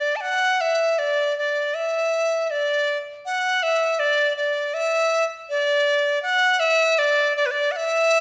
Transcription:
dizi
Already playing: D5
0.16 A5
0.21 F#5
0.61 E5
0.99 D5
1.38 D5
1.74 E5
2.46 E5
2.51 D5
3.26 F#5
3.63 E5
3.99 D5
4.37 D5
4.74 E5
5.50 D5
6.23 F#5
6.60 E5
6.99 D5
7.37 D5
7.46 B4
7.51 D5
7.72 F#5
7.76 E5

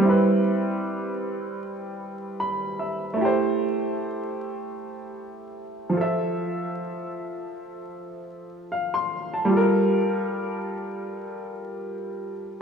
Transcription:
upright piano
Already playing: G3
0.02 C4 E4
0.09 B4
2.40 B5
2.79 E5
3.13 A3 E4
3.21 G4 C5
5.90 F3 F4
5.97 A4 E5
8.72 F5
8.94 C6
9.33 A5
9.45 G3
9.49 F4 A4
9.56 A#4

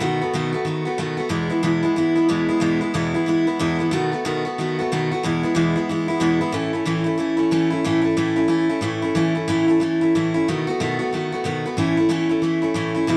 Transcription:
steel-string acoustic guitar
0.00 B2 D#3 A3 B3 F#4
0.21 A3 B3 F#4
0.33 B2 D#3 A3 B3 F#4
0.53 A3 B3 F#4
0.65 D#3 A3 B3 F#4
0.85 A3 B3 F#4
0.98 B2 D#3 A3 B3 F#4
1.17 A3 B3 F#4
1.29 E2 B2 E3 G#3 B3 E4
1.49 E3 G#3 B3 E4
1.63 E2 B2 E3 G#3 B3 E4
1.83 E3 G#3 B3 E4
1.96 E3 G#3 B3 E4
2.15 E3 G#3 B3 E4
2.29 E2 B2 E3 G#3 B3 E4
2.48 E3 G#3 B3 E4
2.60 E2 B2 E3 G#3 B3 E4
2.81 E3 G#3 B3 E4
2.94 E2 B2 E3 G#3 B3 E4
3.14 E3 G#3 B3 E4
3.26 E3 G#3 B3 E4
3.47 E3 G#3 B3 E4
3.59 E2 B2 E3 G#3 B3 E4
3.79 E3 G#3 B3 E4
3.91 B2 D#3 A3 B3 F#4
4.12 A3 B3 F#4
4.25 B2 D#3 A3 B3 F#4
4.45 A3 B3 F#4
4.58 D#3 A3 B3 F#4
4.79 A3 B3 F#4
4.92 B2 D#3 A3 B3 F#4
5.12 A3 B3 F#4
5.23 E2 B2 E3 G#3 B3 E4
5.43 E3 G#3 B3 E4
5.55 E2 B2 E3 G#3 B3 E4
5.76 E3 G#3 B3 E4
5.89 E3 G#3 B3 E4
6.08 E3 G#3 B3 E4
6.20 E2 B2 E3 G#3 B3 E4
6.41 E3 G#3 B3 E4
6.52 A2 E3 A3 C#4 E4
6.73 A3 C#4 E4
6.85 A2 E3 A3 C#4 E4
7.04 A3 C#4 E4
7.18 E3 A3 C#4 E4
7.37 A3 C#4 E4
7.51 A2 E3 A3 C#4 E4
7.70 A3 C#4 E4
7.84 A2 E3 A3 C#4 E4
8.02 A3 C#4 E4
8.17 A2 E3 A3 C#4 E4
8.36 A3 C#4 E4
8.48 E3 A3 C#4 E4
8.69 A3 C#4 E4
8.81 A2 E3 A3 C#4 E4
9.02 A3 C#4 E4
9.15 A2 E3 A3 C#4 E4
9.35 A3 C#4 E4
9.48 A2 E3 A3 C#4 E4
9.67 A3 C#4 E4
9.80 E3 A3 C#4 E4
10.01 A3 C#4 E4
10.15 A2 E3 A3 C#4 E4
10.34 A3 C#4 E4
10.48 B2 D#3 A3 B3 F#4
10.67 A3 B3 F#4
10.80 B2 D#3 A3 B3 F#4
10.99 A3 B3 F#4
11.13 D#3 A3 B3 F#4
11.32 A3 B3 F#4
11.44 B2 D#3 A3 B3 F#4
11.66 A3 B3 F#4
11.77 A2 E3 A3 C#4 E4
11.97 A3 C#4 E4
12.09 A2 E3 A3 C#4 E4
12.29 A3 C#4 E4
12.42 E3 A3 C#4 E4
12.62 A3 C#4 E4
12.74 A2 E3 A3 C#4 E4
12.95 A3 C#4 E4
13.07 E2 B2 E3 G#3 B3 E4

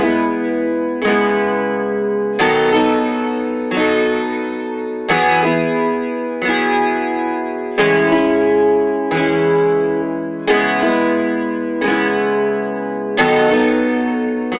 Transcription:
steel-string acoustic guitar
0.03 G#3 B3 E4
1.02 C#3 G#3
1.08 B3 E4
2.39 B2 D#3 F#3 B3 D#4 A4
2.72 F#3 B3 D#4 A4
3.71 F#3 B3
3.77 D#4 A4
5.08 E3 F#3 B3 E4 G#4
5.42 E4 G#4
5.46 B3
6.42 F#3 B3
6.47 E4 G#4
7.78 A2 E3 G#3 C#4 E4
8.12 G#3 C#4 E4
9.11 E3 G#3
9.17 C#4 E4
10.47 C#3 G#3 B3 E4
10.82 B3 E4
10.86 G#3
11.81 C#3 G#3
11.87 B3 E4
13.17 B2 D#3 F#3 B3 D#4 A4
13.50 F#3 B3 D#4 A4
14.51 F#3 B3

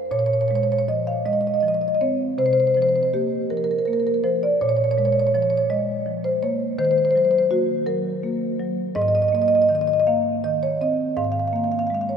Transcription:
marimba
0.11 A#2 C#5
0.19 C#5
0.26 C#5
0.33 C#5
0.41 C#5
0.48 G#3 C#5
0.55 C#5
0.63 C#5
0.72 C#5
0.79 C#5
0.88 F3 D#5
1.07 F5
1.26 G#3 D#5
1.33 D#5
1.41 D#5
1.47 D#5
1.54 D#5
1.61 F3 D#5
1.68 D#5
1.74 D#5
1.81 D#5
1.88 D#5
1.95 D#5
2.01 C4 C#5
2.38 C3 C5
2.46 C5
2.53 C5
2.60 C5
2.67 C5
2.75 F3 C5
2.82 C5
2.89 C5
2.96 C5
3.03 C5
3.14 A#3 G4
3.50 F3 A#4
3.57 A#4
3.64 A#4
3.71 A#4
3.78 A#4
3.86 A#3 A#4
3.93 A#4
4.00 A#4
4.07 A#4
4.14 A#4
4.24 F3 C5
4.43 D5
4.61 A#2 C#5
4.69 C#5
4.77 C#5
4.84 C#5
4.91 C#5
4.98 G#3 C#5
5.05 C#5
5.13 C#5
5.20 C#5
5.27 C#5
5.34 F3 C#5
5.42 C#5
5.50 C#5
5.58 C#5
5.70 G#3 D#5
6.06 F3
6.24 C5
6.43 A#3 C#5
6.78 D#3 C5
6.85 C5
6.91 C5
6.98 C5
7.05 C5
7.11 C5
7.16 F#3 C5
7.25 C5
7.31 C5
7.38 C5
7.51 A#3 F#4
7.86 F#3 A#4
8.23 A#3
8.60 F#3
8.95 G#2 D#5
9.02 D#5
9.08 D#5
9.15 D#5
9.22 D#5
9.28 A#3 D#5
9.35 D#5
9.42 D#5
9.48 D#5
9.55 D#5
9.62 D#5
9.69 D#3 D#5
9.75 D#5
9.81 D#5
9.88 D#5
9.93 D#5
10.00 D#5
10.07 A#3 F5
10.44 D#3 D#5
10.63 C#5
10.81 C4 D#5
11.17 G#2 F5
11.24 F5
11.32 F5
11.40 F5
11.48 F5
11.53 A#3 F5
11.64 F5
11.72 F5
11.79 F5
11.87 G#3 F5
11.95 F5
12.01 F5
12.09 C#5

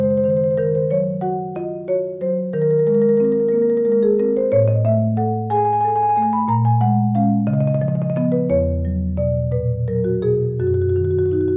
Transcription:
marimba
Already playing: F#2 G#3
0.03 C5
0.10 C5
0.17 C5
0.24 D#3 C5
0.30 C5
0.37 C5
0.44 C5
0.51 C5
0.58 D#3 A#4
0.75 C5
0.90 F#3 C#5
1.21 F#4 F#5
1.56 F4 D#5
1.88 F#4 C#5
2.21 F#3 C5
2.53 D#3 A#4
2.62 A#4
2.71 A#4
2.79 A#4
2.87 G#3 A#4
2.95 A#4
3.02 A#4
3.09 A#4
3.17 C4 A#4
3.24 A#4
3.32 A#4
3.40 A#4
3.48 A#3 A#4
3.55 A#4
3.62 A#4
3.70 A#4
3.77 A#4
3.85 G#3 A#4
3.92 A#4
4.03 G#4
4.19 C4 A#4
4.37 C5
4.52 A2 C#5
4.68 D#5
4.85 A3 E5
5.17 A4 F#5
5.50 G#4 G#5
5.57 G#5
5.65 G#5
5.73 G#5
5.81 A4 G#5
5.88 G#5
5.96 G#5
6.03 G#5
6.09 G#5
6.16 A3 G#5
6.22 G#5
6.33 B5
6.48 A#2 A#5
6.65 G#5
6.81 G#3 F#5
7.15 G#3 C#4 F5
7.47 C#3 D#5
7.54 D#5
7.60 D#5
7.68 D#5
7.74 D#5
7.81 F3 D#5
7.88 D#5
7.95 D#5
8.02 D#5
8.10 D#5
8.16 F3 B3 D#5
8.32 B4
8.50 E2 C#5
8.85 F#3
9.17 B2 D5
9.51 A#2 B4
9.88 F#3 A#4
10.04 F#4
10.22 B2 G#4
10.60 F#2 F#4
10.67 F#4
10.74 F#4
10.81 F#4
10.89 F#4
10.96 D#3 F#4
11.04 F#4
11.11 F#4
11.18 F#4
11.26 F#4
11.32 D#4 F#4
11.41 F#4
11.48 F#4

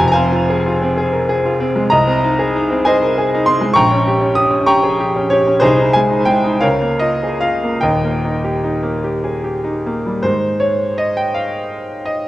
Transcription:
grand piano
0.00 F1 F2
0.08 A#5
0.12 C5 F5 G#5
0.16 C4
0.32 F4
0.50 G#4
0.66 F4
0.82 C4
0.98 G#4
1.13 A#4
1.29 G#4
1.45 F4
1.60 C4
1.76 G#3
1.90 C2 D#5 A#5
2.07 C4
2.24 D#4
2.39 G#4
2.56 D#4
2.70 C4
2.85 G#4 C5 D#5 G#5
3.02 A#4
3.18 G#4
3.34 D#4
3.46 C4 C6
3.61 G#3
3.73 A#1 G5 A#5 C#6
3.91 C#4
4.07 G4
4.21 C#4
4.35 G4 D#6
4.51 C#4
4.66 G4 G5 A#5 C#6
4.83 G#4
5.00 G4
5.16 C#4
5.30 G4 C#5
5.47 C#4
5.60 C2 D#4 G#4 C5
5.79 D#4
5.93 G#3 G#5
6.10 D#4
6.25 G#3 G5
6.44 D#4
6.60 C#2 A#4 C#5 F5
6.82 A#3
6.99 F4 D#5
7.23 G#4
7.41 F4 F5
7.63 A#3
7.81 D#1 D#2 A#4 D#5 G5
8.04 A#3
8.25 D#4
8.44 G4
8.64 D#4
8.83 A#3
9.04 G4
9.24 G#4
9.44 G4
9.65 D#4
9.86 A#3
10.06 G3
10.23 G#2 D#3 G#3 D#4 C5
10.60 C#5
10.98 D#5
11.17 G5
11.34 F5
12.05 D#5

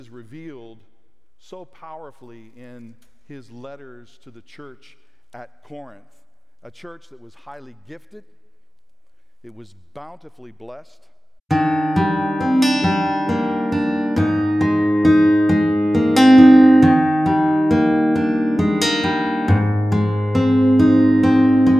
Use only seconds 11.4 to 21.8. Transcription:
steel-string acoustic guitar
11.51 D#3 D4
11.96 G3
12.40 C4
12.62 D4
12.84 G3
13.29 A#3
13.72 D4
14.16 G#2 D#4
14.61 G#3
15.05 D#4
15.49 G#3
15.95 A#3
16.16 C4
16.38 D#4
16.82 D#3
17.26 G3
17.71 A#3
18.16 D4
18.59 G#3
18.81 A#3
19.04 G3
19.48 G#2
19.92 G#3
20.35 C4
20.79 D#4
21.23 C4
21.66 G#3

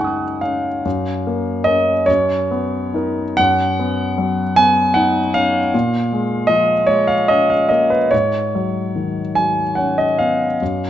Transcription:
grand piano
Already playing: F#2 C#3 G#3 D#4 A#4 F#5 G#5
0.01 C#6 D#6
0.07 F#6
0.41 C#4 F5
0.85 F#2
1.27 A#3
1.64 C#4 A#4 D#5
2.06 F#2 C#5
2.51 B3
2.94 D#4 A#4
3.37 F#2 F#5
3.79 B3
4.18 F#3
4.56 B3 G#5
4.94 D#4 F#5
5.34 C#4 F5
5.74 A#2
6.12 G#3
6.47 F3 D#5
6.87 G#3 C#5
7.07 F5
7.28 C#4 D#5
7.50 F5
7.69 A#3 D#5
7.90 B4
8.11 G#2 C#5
8.55 F#3
8.96 D#3
9.35 F#3 G#5
9.75 C#4 F#5
9.98 D#5
10.19 B3 F5
10.62 F#2

